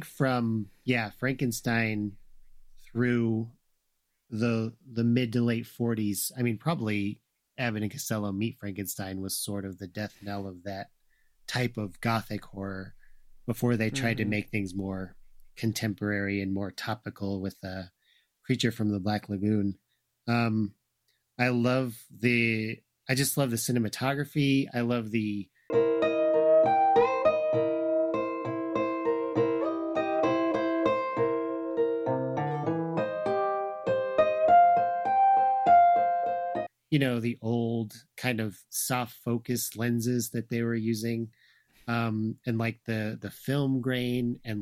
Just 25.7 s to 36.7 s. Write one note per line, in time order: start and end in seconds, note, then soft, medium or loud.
25.73 26.27 C3 medium
25.73 27.53 E4 soft
25.73 26.33 A#4 soft
25.73 26.02 C5 soft
26.02 26.63 D#5 loud
26.34 27.54 A#4 soft
26.63 27.17 C3 medium
26.63 26.94 G5 medium
26.96 27.25 C5 loud
27.25 28.13 D#5 medium
27.53 28.07 C3 medium
27.53 28.43 E4 soft
27.53 29.04 A#4 soft
28.14 28.74 C5 medium
28.45 28.99 C3 medium
28.45 29.31 E4 soft
28.75 29.35 C5 medium
29.05 29.31 A#4 soft
29.35 29.89 C3 medium
29.35 30.22 E4 soft
29.35 29.64 A#4 soft
29.35 29.65 C5 soft
29.64 29.94 G4 medium
29.64 29.95 D#5 medium
29.95 30.23 G4 medium
29.95 30.23 D#5 medium
30.23 30.80 C3 medium
30.23 30.53 E4 medium
30.23 30.53 C5 medium
30.54 30.85 E4 medium
30.54 30.84 C5 medium
30.86 32.66 C5 medium
31.17 31.70 C3 medium
31.17 32.93 E4 soft
31.17 31.76 A#4 soft
31.77 32.93 A#4 soft
32.06 32.36 C3 medium
32.37 32.66 D3 medium
32.66 32.96 E3 medium
32.97 33.50 F3 medium
32.97 33.86 C5 medium
32.97 34.18 D#5 soft
33.26 34.46 G4 medium
33.87 34.41 F3 medium
33.87 34.75 C5 medium
34.18 34.47 D#5 medium
34.48 35.05 F5 medium
34.76 35.30 F3 medium
34.76 35.36 C5 soft
35.05 35.66 G5 medium
35.37 35.96 C5 soft
35.66 36.20 F3 medium
35.66 36.67 F5 medium
35.96 36.26 C5 soft
36.26 36.56 C5 soft
36.55 36.67 F4 medium
36.55 36.67 D#5 soft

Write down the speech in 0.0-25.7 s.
from yeah, Frankenstein through the the mid to late 40s, I mean probably Abbott and Costello Meet Frankenstein was sort of the death knell of that type of gothic horror before they tried to Mhm. make things more contemporary and more topical with uh, Creature from the Black Lagoon. Um, I love the I just love the cinematography. I love the